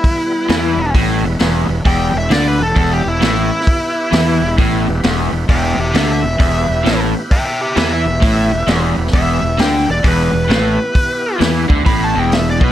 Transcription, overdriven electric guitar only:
X:1
M:4/4
L:1/8
Q:"Swing" 1/4=132
K:Em
V:1 name="Overdriven electric guitar" clef=bass
z2 E, E,, A,, E,, E,, E,, | E,, E,, D, E,, E,, E,, A,, z | z2 E, E,, A,, E,, E,, E,, | E,, E,, D, E,, E,, E,, A,, z |
z2 E, E,, A,, E,, E,, E,, | E,, E,, D, E,, E,, E,, A,, z | z2 E, D, A,, E,,2 B,, |]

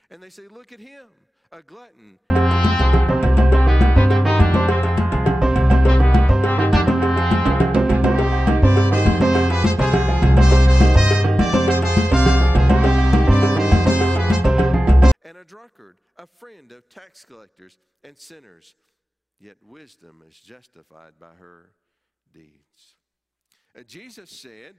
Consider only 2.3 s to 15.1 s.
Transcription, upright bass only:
X:1
M:4/4
L:1/8
Q:1/4=206
K:Fdor
V:1 name="Upright bass" clef=bass
F,,3 C,,2 =B,,, C,,2- | C,,3 G,,3 F,,2- | F,,3 C,,2 =B,,, C,,2- | C,,3 G,,3 F,,2- |
F,,3 C,,3 C,,2- | [K:Cm] C,,3 G,,3 F,,2- | F,,3 C,,3 C,,2- | C,,3 G,,3 F,,2- |
F,,3 C,,3 C,,2- | C,,3 G,,3 F,,2- | F,,3 C,,3 C,,2 |]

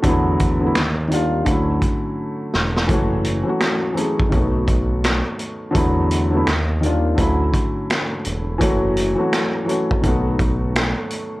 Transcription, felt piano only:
X:1
M:4/4
L:1/16
Q:"Swing 16ths" 1/4=84
K:F#m
V:1 name="Felt piano"
[D,F,A,B,E]3 [D,F,A,B,E] z2 [^D,=G,^A,=D^E]2 [=D,F,=A,C=E]6- [D,F,A,CE] z | [E,F,A,CF]3 [E,F,A,CF]3 [E,F,A,CG]2 [^D,F,A,B,F]6- [D,F,A,B,F] z | [D,F,A,B,E]3 [D,F,A,B,E] z2 [^D,=G,^A,=D^E]2 [=D,F,=A,C=E]6- [D,F,A,CE] z | [E,F,A,CF]3 [E,F,A,CF]3 [E,F,A,CF]2 [^D,F,A,B,F]6- [D,F,A,B,F] z |]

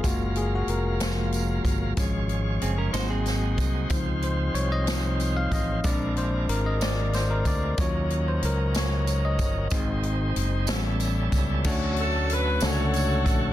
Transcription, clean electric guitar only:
X:1
M:6/8
L:1/16
Q:3/8=62
K:Db
V:1 name="Clean electric guitar"
z12 | z4 [CA] [DB] [Ec] [CA]4- [CA] | z12 | z12 |
z12 | z12 | [K:D] z12 |]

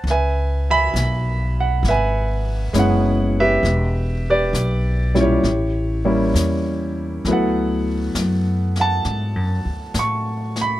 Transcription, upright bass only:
X:1
M:4/4
L:1/8
Q:"Swing" 1/4=67
K:C#phr
V:1 name="Upright bass" clef=bass
C,,2 B,,,2 G,,,2 F,,,2 | E,,,2 B,,,2 A,,,2 E,,2 | D,,2 F,,2 (3G,, F,, D,, A,,2 |]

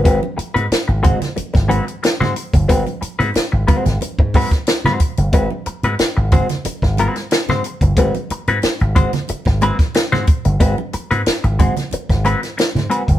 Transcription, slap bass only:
X:1
M:4/4
L:1/16
Q:1/4=91
K:Abmix
V:1 name="Slap bass" clef=bass
A,,, z2 A,, z A,,,2 z2 A,,,2 z2 A,, z =G,,, | A,,, z2 A,, z A,,, z A,,, z A,,2 z2 A,, z =G,,, | A,,, z2 A,, z A,,,2 z2 A,,,2 z2 A,, z =G,,, | A,,, z2 A,, z A,,,2 z2 A,,,2 z2 A,, z =G,,, |
A,,, z2 A,, z A,,,2 z2 A,,,2 z2 A,, z =G,,, |]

